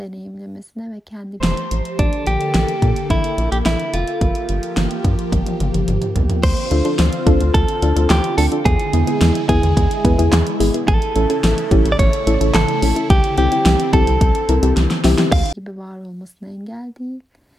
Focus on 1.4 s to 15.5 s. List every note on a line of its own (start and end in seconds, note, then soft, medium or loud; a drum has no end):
1.40 1.54 F1 loud
1.40 1.97 F3 medium
1.40 1.97 A3 medium
1.40 1.97 G4 medium
1.40 2.02 C5 loud
1.40 snare loud
1.40 closed hi-hat medium
1.57 closed hi-hat soft
1.71 1.82 A1 medium
1.71 closed hi-hat medium
1.85 closed hi-hat soft
1.99 2.10 A#1 loud
1.99 4.19 D3 medium
1.99 4.19 A#3 medium
1.99 2.25 D4 medium
1.99 4.19 A4 medium
1.99 kick loud
1.99 closed hi-hat medium
2.13 closed hi-hat soft
2.27 2.37 A#1 loud
2.27 3.10 G4 medium
2.27 closed hi-hat medium
2.41 closed hi-hat soft
2.54 2.65 A#1 loud
2.54 snare loud
2.54 closed hi-hat medium
2.68 closed hi-hat soft
2.82 2.93 A#2 medium
2.82 kick medium
2.82 closed hi-hat medium
2.96 closed hi-hat soft
3.10 3.21 A#1 loud
3.10 3.51 E4 medium
3.10 kick medium
3.10 closed hi-hat medium
3.24 closed hi-hat medium
3.38 3.48 A#1 medium
3.38 closed hi-hat medium
3.52 3.62 A#1 medium
3.52 3.57 G4 medium
3.52 closed hi-hat medium
3.66 3.76 A#1 loud
3.66 3.94 E4 medium
3.66 snare loud
3.66 closed hi-hat medium
3.80 closed hi-hat soft
3.94 4.04 F1 medium
3.94 5.84 F4 medium
3.94 closed hi-hat medium
4.08 closed hi-hat soft
4.21 4.32 G1 loud
4.21 6.41 F3 medium
4.21 6.41 A#3 medium
4.21 6.41 G4 medium
4.21 kick loud
4.21 closed hi-hat medium
4.35 closed hi-hat soft
4.49 4.60 G1 medium
4.49 closed hi-hat medium
4.63 closed hi-hat soft
4.77 4.87 G1 loud
4.77 snare loud
4.77 closed hi-hat medium
4.91 closed hi-hat medium
5.04 5.15 G2 loud
5.04 kick medium
5.04 closed hi-hat medium
5.19 closed hi-hat soft
5.32 5.43 G1 loud
5.32 kick medium
5.32 closed hi-hat medium
5.32 high tom medium
5.46 closed hi-hat medium
5.46 high tom medium
5.60 5.71 G1 loud
5.60 closed hi-hat medium
5.60 mid tom medium
5.74 5.85 G1 medium
5.74 closed hi-hat medium
5.74 mid tom medium
5.88 5.98 G1 loud
5.88 closed hi-hat medium
5.88 mid tom medium
6.02 closed hi-hat soft
6.02 mid tom medium
6.16 6.26 C2 medium
6.16 closed hi-hat medium
6.16 floor tom medium
6.30 closed hi-hat soft
6.30 floor tom medium
6.43 6.54 D2 loud
6.43 10.84 D3 medium
6.43 8.64 C4 medium
6.43 8.64 F4 medium
6.43 7.51 C5 loud
6.43 kick loud
6.43 closed hi-hat medium
6.43 crash loud
6.57 closed hi-hat medium
6.71 6.82 D2 loud
6.71 6.83 D4 medium
6.71 6.83 F4 medium
6.71 6.83 A4 medium
6.71 closed hi-hat medium
6.85 7.08 D4 medium
6.85 7.08 F4 medium
6.85 7.08 A4 medium
6.85 closed hi-hat medium
6.99 7.10 D2 loud
6.99 snare loud
6.99 closed hi-hat medium
7.13 closed hi-hat medium
7.27 7.37 D2 medium
7.27 7.50 D4 medium
7.27 7.50 F4 medium
7.27 7.50 A4 loud
7.27 kick loud
7.27 closed hi-hat medium
7.41 7.51 D2 loud
7.41 closed hi-hat medium
7.54 7.65 D2 loud
7.54 8.10 A4 loud
7.54 kick loud
7.54 closed hi-hat medium
7.69 closed hi-hat medium
7.82 7.93 D2 loud
7.82 7.94 D4 medium
7.82 7.94 F4 medium
7.82 7.94 A4 medium
7.82 closed hi-hat medium
7.96 8.07 D2 loud
7.96 8.20 D4 medium
7.96 8.20 F4 medium
7.96 8.20 A4 medium
7.96 closed hi-hat medium
8.10 8.21 D2 loud
8.10 8.36 G4 medium
8.10 snare loud
8.10 clap loud
8.10 closed hi-hat medium
8.24 closed hi-hat soft
8.38 8.48 D2 loud
8.38 8.50 D4 medium
8.38 8.50 F4 medium
8.38 8.45 A4 loud
8.38 8.50 A4 medium
8.38 open hi-hat medium
8.52 8.66 D4 medium
8.52 8.66 F4 medium
8.52 8.66 A4 medium
8.52 closed hi-hat medium
8.65 8.76 E2 loud
8.65 10.86 G#3 medium
8.65 10.86 E4 medium
8.65 9.45 G#4 loud
8.65 kick loud
8.65 closed hi-hat medium
8.80 closed hi-hat medium
8.93 9.04 E2 loud
8.93 9.05 B3 medium
8.93 9.05 E4 medium
8.93 9.05 G#4 medium
8.93 closed hi-hat medium
9.07 9.31 B3 medium
9.07 9.31 E4 medium
9.07 9.31 G#4 medium
9.07 closed hi-hat medium
9.21 9.32 E2 loud
9.21 snare loud
9.21 closed hi-hat medium
9.35 closed hi-hat medium
9.49 9.59 E2 medium
9.49 9.72 B3 medium
9.49 9.72 E4 medium
9.49 10.56 G#4 medium
9.49 9.72 G#4 medium
9.49 kick loud
9.49 closed hi-hat medium
9.63 9.73 E2 loud
9.63 closed hi-hat medium
9.77 9.87 E2 loud
9.77 kick medium
9.77 closed hi-hat medium
9.91 closed hi-hat medium
10.05 10.15 E2 loud
10.05 10.16 B3 medium
10.05 10.16 E4 medium
10.05 10.16 B4 medium
10.05 kick loud
10.05 closed hi-hat medium
10.18 10.29 E2 loud
10.18 10.42 B3 medium
10.18 10.42 E4 medium
10.18 10.42 G#4 loud
10.18 closed hi-hat medium
10.32 10.43 E2 loud
10.32 snare loud
10.32 clap loud
10.32 closed hi-hat medium
10.47 closed hi-hat soft
10.60 10.71 G#1 medium
10.60 10.72 B3 medium
10.60 10.72 E4 medium
10.60 10.72 G#4 loud
10.60 open hi-hat medium
10.74 10.88 B3 medium
10.74 10.88 E4 medium
10.74 10.88 G#4 medium
10.74 closed hi-hat medium
10.88 10.98 A1 loud
10.88 13.08 C#3 medium
10.88 13.08 A3 medium
10.88 15.28 E4 medium
10.88 11.92 A4 loud
10.88 kick loud
10.88 closed hi-hat medium
11.02 closed hi-hat soft
11.16 11.26 A1 loud
11.16 11.27 C#4 medium
11.16 11.27 E4 medium
11.16 11.27 A4 medium
11.16 closed hi-hat medium
11.30 11.53 C#4 medium
11.30 11.53 E4 medium
11.30 11.53 A4 medium
11.30 closed hi-hat medium
11.44 11.54 A1 loud
11.44 snare loud
11.44 closed hi-hat medium
11.58 closed hi-hat medium
11.71 11.82 A1 loud
11.71 11.95 C#4 medium
11.71 11.95 E4 medium
11.71 11.95 G4 loud
11.71 kick loud
11.71 closed hi-hat medium
11.85 11.96 A1 loud
11.85 closed hi-hat medium
11.92 11.99 D5 medium
11.99 12.10 A1 loud
11.99 12.54 C#5 loud
11.99 kick medium
11.99 closed hi-hat medium
12.13 closed hi-hat medium
12.27 12.37 A1 loud
12.27 12.39 C#4 medium
12.27 12.39 E4 medium
12.27 12.39 A4 medium
12.27 closed hi-hat medium
12.41 12.51 A1 loud
12.41 12.64 C#4 medium
12.41 12.64 E4 medium
12.41 12.64 A4 medium
12.41 closed hi-hat medium
12.54 12.65 A1 loud
12.54 13.10 A4 loud
12.54 snare loud
12.54 clap loud
12.54 closed hi-hat medium
12.68 closed hi-hat soft
12.82 12.93 A#1 medium
12.82 12.94 C#4 medium
12.82 12.94 E4 medium
12.82 12.94 A4 medium
12.82 open hi-hat medium
12.96 13.10 C#4 medium
12.96 13.10 E4 medium
12.96 13.10 A4 medium
12.96 closed hi-hat medium
13.10 13.21 C2 loud
13.10 15.53 D3 medium
13.10 15.30 C4 medium
13.10 13.37 G4 loud
13.10 kick loud
13.10 closed hi-hat medium
13.24 closed hi-hat medium
13.38 13.48 C2 loud
13.38 13.50 C4 medium
13.38 13.50 E4 medium
13.38 13.93 G4 medium
13.38 13.50 G4 medium
13.38 closed hi-hat medium
13.52 13.75 C4 medium
13.52 13.75 E4 medium
13.52 13.75 G4 medium
13.52 closed hi-hat medium
13.66 13.76 C2 loud
13.66 snare loud
13.66 closed hi-hat medium
13.80 closed hi-hat medium
13.93 14.04 C2 loud
13.93 14.17 C4 medium
13.93 14.17 E4 medium
13.93 14.17 G4 medium
13.93 14.73 A4 medium
13.93 kick loud
13.93 closed hi-hat medium
14.07 14.18 C2 loud
14.07 closed hi-hat medium
14.21 14.32 C2 loud
14.21 kick medium
14.21 closed hi-hat medium
14.35 closed hi-hat medium
14.49 14.59 C2 loud
14.49 14.61 C4 medium
14.49 14.61 E4 medium
14.49 14.61 A#4 medium
14.49 closed hi-hat medium
14.63 14.73 C2 loud
14.63 14.86 C4 medium
14.63 14.86 E4 medium
14.63 14.86 G4 medium
14.63 closed hi-hat medium
14.77 14.87 C2 loud
14.77 snare medium
14.77 closed hi-hat medium
14.91 snare medium
14.91 closed hi-hat soft
15.04 15.15 C2 loud
15.04 15.16 C4 medium
15.04 15.16 E4 medium
15.04 15.16 G4 loud
15.04 snare loud
15.04 open hi-hat medium
15.18 15.33 C4 medium
15.18 15.33 E4 medium
15.18 15.33 G4 medium
15.18 snare loud
15.18 closed hi-hat medium
15.32 15.43 D2 loud
15.32 15.53 C4 medium
15.32 15.53 F4 medium
15.32 15.53 F5 loud
15.32 kick loud
15.32 crash medium
15.46 closed hi-hat soft